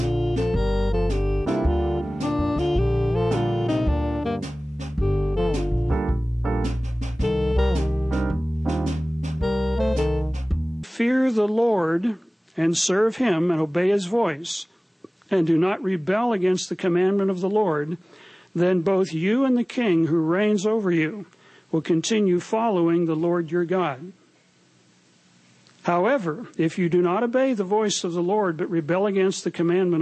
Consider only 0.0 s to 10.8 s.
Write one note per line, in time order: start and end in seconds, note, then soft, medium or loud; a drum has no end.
0.00 0.50 A#1 medium
0.00 0.36 D3 medium
0.00 0.36 F4 medium
0.36 0.58 F3 medium
0.36 0.57 A4 medium
0.36 snare medium
0.54 1.42 G1 medium
0.54 0.91 G3 medium
0.54 0.92 A#4 medium
0.54 brush sweep soft
0.54 kick soft
0.92 1.12 F3 medium
0.92 1.13 A4 medium
1.09 1.45 D3 medium
1.09 1.46 G4 medium
1.09 snare medium
1.09 hi-hat pedal medium
1.45 1.68 C3 medium
1.45 2.16 G3 medium
1.45 2.17 A#3 medium
1.45 2.17 D4 medium
1.45 1.69 E4 medium
1.45 2.17 F4 medium
1.45 2.17 A4 medium
1.45 muted upright bass stroke soft
1.45 snare soft
1.64 2.34 D2 medium
1.64 2.01 D3 medium
1.64 2.02 F4 medium
1.64 brush sweep soft
1.64 kick soft
2.02 2.18 F2 soft
2.02 2.19 A3 soft
2.20 2.57 A#2 medium
2.20 2.60 D4 medium
2.20 snare medium
2.20 hi-hat pedal soft
2.38 2.55 F2 medium
2.56 2.74 D2 medium
2.56 2.77 D3 medium
2.56 2.80 F4 medium
2.56 snare soft
2.75 3.82 A#1 medium
2.75 3.15 D3 medium
2.75 3.17 G4 medium
2.75 brush sweep soft
2.75 kick soft
3.13 3.33 F3 medium
3.13 3.36 A4 medium
3.30 3.67 D3 medium
3.30 4.16 G3 medium
3.30 4.16 A#3 medium
3.30 4.16 D4 medium
3.30 4.16 F4 medium
3.30 3.68 F4 medium
3.30 4.16 A4 medium
3.30 snare medium
3.30 hi-hat pedal medium
3.67 3.88 C3 medium
3.67 3.90 D#4 medium
3.67 snare soft
3.87 4.93 D2 medium
3.87 4.22 A#2 medium
3.87 4.24 D4 medium
3.87 brush sweep soft
3.87 kick soft
4.23 4.40 G2 medium
4.23 4.36 A#3 medium
4.42 snare medium
4.42 hi-hat pedal medium
4.79 snare soft
4.98 5.67 G1 medium
4.98 5.33 D3 medium
4.98 5.34 G4 medium
4.98 brush sweep soft
4.98 kick soft
5.35 5.55 F3 medium
5.35 5.58 A4 medium
5.53 5.90 D3 medium
5.53 5.92 F4 medium
5.53 snare medium
5.53 hi-hat pedal medium
5.71 5.88 A#1 medium
5.88 6.06 D2 medium
5.88 6.06 G3 medium
5.88 6.06 A#3 medium
5.88 6.07 D4 medium
5.88 6.07 F4 medium
5.88 6.07 A4 medium
5.88 kick medium
6.09 7.15 A#1 medium
6.09 brush sweep soft
6.09 kick soft
6.44 6.61 G3 medium
6.44 6.61 A#3 medium
6.44 6.62 D4 medium
6.44 6.62 F4 medium
6.44 6.62 A4 medium
6.64 snare medium
6.64 hi-hat pedal medium
6.83 snare soft
7.01 snare soft
7.19 8.26 C2 medium
7.19 7.54 D#3 medium
7.19 7.55 A4 medium
7.19 brush sweep soft
7.19 kick soft
7.19 snare soft
7.55 7.77 G3 medium
7.55 7.79 A#4 medium
7.55 kick medium
7.75 8.12 D#3 medium
7.75 8.13 G4 medium
7.75 snare medium
7.75 hi-hat pedal medium
8.11 8.27 G3 medium
8.11 8.28 C4 medium
8.11 8.28 D4 medium
8.11 8.28 D#4 medium
8.11 8.28 A#4 medium
8.11 snare soft
8.30 9.36 D#2 medium
8.30 brush sweep soft
8.30 kick soft
8.65 8.83 G3 medium
8.65 8.82 C4 medium
8.65 8.83 D4 medium
8.65 8.83 D#4 medium
8.65 8.83 F4 medium
8.65 snare soft
8.86 snare medium
8.86 hi-hat pedal soft
9.23 snare soft
9.41 10.47 C2 medium
9.41 9.75 G3 medium
9.41 9.76 A#4 medium
9.41 brush sweep soft
9.41 kick soft
9.77 9.94 A3 medium
9.77 9.96 C5 medium
9.96 10.30 D#3 medium
9.96 10.19 A4 medium
9.96 snare medium
9.96 hi-hat pedal medium
10.34 snare soft
10.51 10.83 D#2 medium
10.51 brush sweep soft
10.51 kick soft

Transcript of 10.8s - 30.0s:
fear the Lord and serve him and obey his voice, and do not rebel against the commandment of the Lord, then both you and the king who reigns over you will continue following the Lord your God. However, if you do not obey the voice of the Lord, but rebel against the commandment